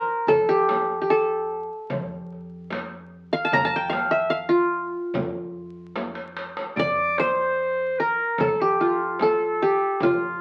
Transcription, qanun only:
0.00 0.34 A#4 loud
0.00 0.79 C5 medium
0.28 1.10 A4 medium
0.49 1.01 G4 medium
1.01 2.27 G4 medium
1.10 2.28 A4 medium
3.33 3.89 F5 medium
3.45 3.59 A5 loud
3.53 3.71 A#5 loud
3.65 4.42 A5 loud
3.76 4.59 G5 medium
3.90 4.17 F5 loud
4.11 4.36 E5 medium
4.30 5.19 F5 medium
4.49 6.45 F4 medium
6.79 7.78 D5 loud
7.20 8.25 C5 medium
8.00 8.46 A#4 medium
8.40 9.22 A4 medium
8.62 9.62 G4 medium
8.81 10.03 F4 medium
9.22 10.40 A4 medium
9.62 10.41 G4 medium
10.03 10.41 F4 medium

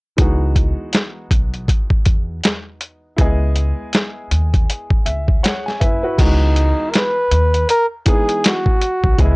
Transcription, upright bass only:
0.19 0.71 C#2 loud
1.31 1.64 B1 medium
1.90 muted upright bass stroke soft
2.06 2.39 E2 medium
3.18 3.71 C#2 loud
4.31 4.64 D#2 medium
4.90 muted upright bass stroke soft
5.06 5.39 C#2 medium
5.82 6.01 F#1 medium
6.19 6.71 C#2 loud
7.31 7.64 D#2 medium
9.04 9.17 B1 medium
9.18 9.35 C#2 loud

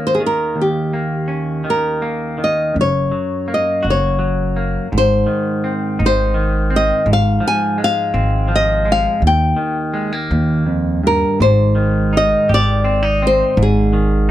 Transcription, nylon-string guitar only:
0.07 0.16 C5 medium
0.15 0.21 G#4 medium
0.26 0.61 A#4 medium
0.61 2.00 G4 medium
1.70 2.43 A#4 medium
2.44 2.75 D#5 medium
2.81 3.52 C#5 medium
3.54 3.85 D#5 medium
3.90 4.97 C#5 medium
4.98 5.71 C5 medium
6.06 6.76 C5 medium
6.76 7.10 D#5 medium
7.13 7.46 F5 medium
7.48 7.78 G#5 medium
7.84 8.55 F5 medium
8.56 8.89 D#5 medium
8.92 9.22 F5 medium
9.27 10.65 G5 medium
11.07 11.41 A#4 medium
11.42 12.15 C5 medium
12.17 12.52 D#5 medium
12.54 13.26 D5 medium
13.27 13.61 C5 medium
13.62 14.31 G#4 medium

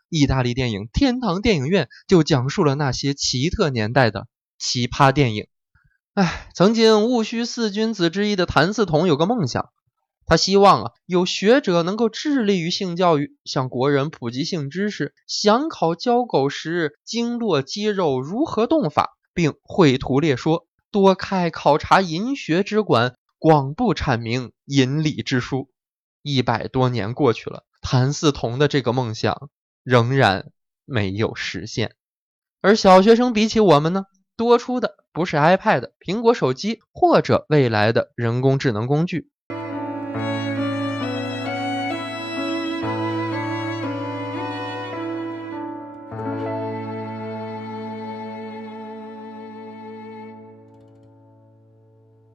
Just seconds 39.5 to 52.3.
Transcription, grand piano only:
39.50 40.10 A2 soft
39.50 40.16 C#4 soft
39.50 39.73 D4 soft
39.50 39.98 E4 soft
39.73 40.15 D4 soft
40.14 42.80 A2 soft
40.57 41.27 C#4 soft
41.00 41.45 B3 soft
41.44 42.18 C#4 soft
41.90 42.64 E4 soft
42.37 42.84 C#4 soft
42.82 46.08 A2 soft
43.32 44.15 D4 soft
43.83 44.37 C#4 soft
44.36 45.28 D4 soft
44.93 45.90 E4 soft
45.52 46.12 D4 soft
46.11 50.64 A2 soft
46.18 50.71 A3 soft
46.25 50.77 C#4 soft
46.32 50.84 E4 soft
46.39 50.91 A4 soft
46.46 50.98 E5 soft

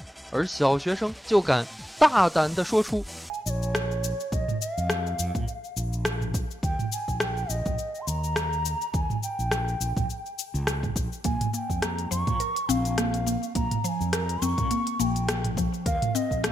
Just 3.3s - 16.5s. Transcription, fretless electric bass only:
3.46 4.12 A#1 medium
4.32 4.44 A#1 medium
4.78 5.13 F2 medium
5.19 5.30 F2 medium
5.35 5.44 A#2 medium
5.77 6.43 A#1 medium
6.63 6.75 D#2 medium
7.08 7.44 A#1 medium
7.49 7.61 A#1 medium
7.66 7.75 A#1 medium
8.07 8.74 D#2 medium
8.94 9.05 D#2 medium
9.39 9.74 A#1 medium
9.81 9.92 A#1 medium
9.97 10.06 A#1 medium
10.54 10.90 C#2 loud
10.96 11.07 A#1 medium
11.25 11.36 A#1 medium
11.70 12.05 F2 medium
12.11 12.23 F2 medium
12.27 12.36 A#2 medium
12.69 13.35 A#1 medium
13.55 13.67 A#1 medium
14.01 14.36 F2 medium
14.42 14.53 F2 medium
14.58 14.67 A#2 medium
15.00 15.66 A#1 medium
15.86 15.97 D#2 medium
16.31 16.51 A#1 medium

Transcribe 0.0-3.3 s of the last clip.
而小学生就敢大胆的说出